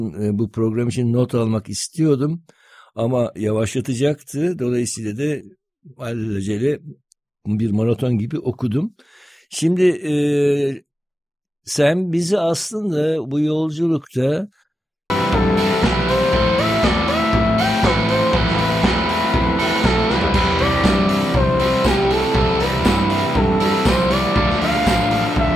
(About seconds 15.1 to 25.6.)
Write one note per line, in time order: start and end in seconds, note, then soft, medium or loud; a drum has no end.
15.10 15.20 G2 medium
15.10 15.82 E3 medium
15.10 15.59 G3 medium
15.10 15.81 G3 medium
15.10 15.58 C4 medium
15.10 15.59 C4 medium
15.10 15.57 E4 medium
15.10 15.33 B4 loud
15.33 15.71 G2 medium
15.33 15.84 A4 loud
15.33 kick loud
15.57 15.82 G3 medium
15.57 15.83 C4 medium
15.57 15.83 E4 medium
15.57 open hi-hat medium
15.82 16.21 B1 loud
15.82 16.31 C3 medium
15.82 16.33 E3 medium
15.82 16.31 G3 loud
15.82 16.34 C4 loud
15.82 16.34 E4 loud
15.82 16.10 B4 loud
15.82 kick loud
15.82 snare loud
16.08 16.31 C4 medium
16.08 16.33 E4 medium
16.08 16.60 C5 loud
16.08 open hi-hat medium
16.33 16.52 A1 medium
16.33 17.82 A2 medium
16.33 16.83 E3 medium
16.33 16.60 A3 loud
16.33 16.58 C4 loud
16.33 16.57 E4 loud
16.33 16.84 A4 loud
16.33 kick loud
16.58 16.77 A1 medium
16.58 16.84 A3 medium
16.58 16.84 C4 medium
16.58 16.85 E4 medium
16.58 16.85 E5 loud
16.58 open hi-hat medium
16.83 17.21 E2 medium
16.83 17.83 E3 medium
16.83 17.09 A3 medium
16.83 17.09 C4 medium
16.83 17.07 E4 medium
16.83 17.57 A4 medium
16.83 17.07 D5 loud
16.83 kick loud
16.83 snare loud
17.08 17.59 A3 medium
17.08 17.59 C4 medium
17.08 17.57 E4 medium
17.08 17.61 E5 loud
17.08 open hi-hat medium
17.33 17.71 A1 medium
17.33 kick loud
17.58 17.83 A3 medium
17.58 17.84 C4 medium
17.58 17.85 E4 medium
17.58 17.84 A4 medium
17.58 17.86 G5 loud
17.58 open hi-hat medium
17.83 18.21 A1 medium
17.83 18.31 A2 loud
17.83 18.32 E3 loud
17.83 18.32 A3 loud
17.83 18.33 C4 loud
17.83 18.34 E4 loud
17.83 18.07 A4 loud
17.83 18.11 B4 loud
17.83 kick loud
17.83 snare loud
18.08 18.33 E4 medium
18.08 18.34 A4 medium
18.08 18.34 C5 loud
18.08 open hi-hat medium
18.32 18.83 A1 loud
18.32 18.83 A2 loud
18.32 18.83 E3 medium
18.32 18.58 A3 loud
18.32 18.59 C4 loud
18.32 18.57 E4 loud
18.32 18.85 A4 loud
18.32 19.86 B4 loud
18.32 kick loud
18.47 snare soft
18.57 18.83 A3 medium
18.57 18.84 C4 medium
18.57 18.85 E4 medium
18.57 open hi-hat medium
18.83 19.21 E2 medium
18.83 19.83 E3 medium
18.83 19.08 A3 medium
18.83 19.09 C4 medium
18.83 19.08 E4 medium
18.83 19.58 A4 medium
18.83 kick loud
18.83 snare loud
19.08 19.60 A3 medium
19.08 19.60 C4 medium
19.08 19.59 E4 medium
19.08 open hi-hat medium
19.34 19.72 E2 medium
19.34 kick loud
19.59 19.83 A3 medium
19.59 19.84 C4 medium
19.59 19.85 E4 medium
19.59 19.84 A4 medium
19.59 open hi-hat medium
19.83 20.03 B1 medium
19.83 20.07 A2 medium
19.83 20.09 E3 medium
19.83 20.08 A3 medium
19.83 20.08 C4 loud
19.83 20.07 E4 loud
19.83 20.11 A4 loud
19.83 20.08 A4 loud
19.83 kick loud
19.83 snare loud
20.08 20.47 C2 medium
20.08 20.33 C3 medium
20.08 20.34 E3 medium
20.08 20.34 G3 medium
20.08 20.34 C4 medium
20.08 20.35 E4 medium
20.08 20.62 B4 loud
20.08 snare medium
20.21 floor tom medium
20.33 21.82 C3 medium
20.33 20.83 E3 loud
20.33 20.60 G3 loud
20.33 20.60 C4 medium
20.33 20.59 E4 medium
20.33 kick loud
20.33 crash loud
20.59 20.79 C2 medium
20.59 20.84 G3 medium
20.59 20.85 C4 medium
20.59 20.85 E4 medium
20.59 21.35 D5 loud
20.59 open hi-hat medium
20.84 21.22 G2 medium
20.84 21.83 E3 medium
20.84 21.10 G3 medium
20.84 21.09 C4 medium
20.84 21.08 E4 medium
20.84 kick loud
20.84 snare loud
20.84 tambourine loud
21.08 21.59 G3 medium
21.08 21.58 C4 medium
21.08 21.58 E4 medium
21.08 open hi-hat medium
21.34 21.72 C2 loud
21.34 21.88 C5 loud
21.34 kick loud
21.58 21.82 G3 medium
21.58 21.83 C4 medium
21.58 21.84 E4 medium
21.58 open hi-hat medium
21.82 22.23 C2 medium
21.82 22.32 C3 medium
21.82 22.33 E3 medium
21.82 22.33 G3 medium
21.82 22.33 C4 loud
21.82 22.35 E4 loud
21.82 kick loud
21.82 snare loud
21.82 tambourine loud
21.86 22.13 G4 loud
22.09 22.34 C4 medium
22.09 22.36 E4 medium
22.09 22.62 A4 loud
22.09 open hi-hat medium
22.33 22.85 C2 loud
22.33 22.84 C3 medium
22.33 22.83 E3 medium
22.33 22.59 G3 medium
22.33 22.58 C4 medium
22.33 22.58 E4 loud
22.33 kick loud
22.58 22.83 G3 medium
22.58 22.84 C4 medium
22.58 22.85 E4 medium
22.58 23.37 B4 loud
22.58 open hi-hat medium
22.83 23.23 G2 medium
22.83 23.85 E3 medium
22.83 23.10 G3 medium
22.83 23.09 C4 medium
22.83 23.09 E4 medium
22.83 kick loud
22.83 snare loud
22.83 tambourine loud
23.09 23.61 G3 medium
23.09 23.60 C4 medium
23.09 23.59 E4 medium
23.09 open hi-hat medium
23.35 23.74 G2 loud
23.35 23.88 A4 medium
23.35 kick loud
23.60 23.84 G3 medium
23.60 23.85 C4 medium
23.60 23.86 E4 medium
23.60 open hi-hat medium
23.85 24.24 C2 medium
23.85 24.34 C3 loud
23.85 24.35 E3 loud
23.85 24.34 G3 loud
23.85 24.35 C4 loud
23.85 24.37 E4 loud
23.85 24.13 C5 loud
23.85 kick loud
23.85 snare loud
23.85 tambourine loud
24.10 24.35 C4 medium
24.10 24.37 E4 medium
24.10 24.62 D5 loud
24.10 open hi-hat medium
24.35 24.55 D2 loud
24.35 24.84 D3 medium
24.35 24.85 F3 loud
24.35 24.62 A3 medium
24.35 24.60 D4 loud
24.35 24.59 F4 loud
24.35 kick loud
24.50 snare soft
24.61 24.81 D2 medium
24.61 24.85 A3 medium
24.61 24.86 D4 medium
24.61 24.86 F4 medium
24.61 25.33 F5 loud
24.61 open hi-hat medium
24.85 25.24 A1 medium
24.85 25.36 D3 medium
24.85 25.55 F3 medium
24.85 25.13 A3 medium
24.85 25.11 D4 medium
24.85 25.10 F4 medium
24.85 kick loud
24.85 snare loud
24.85 tambourine loud
25.11 25.55 A3 medium
25.11 25.55 D4 medium
25.11 25.55 F4 medium
25.11 open hi-hat medium
25.36 25.55 D2 medium
25.36 25.55 E5 loud
25.36 kick loud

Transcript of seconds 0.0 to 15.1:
e, bu program için not almak istiyordum ama yavaşlatacaktı. Dolayısıyla da alelacele bir maraton gibi okudum. Şimdi e, sen bizi aslında bu yolculukta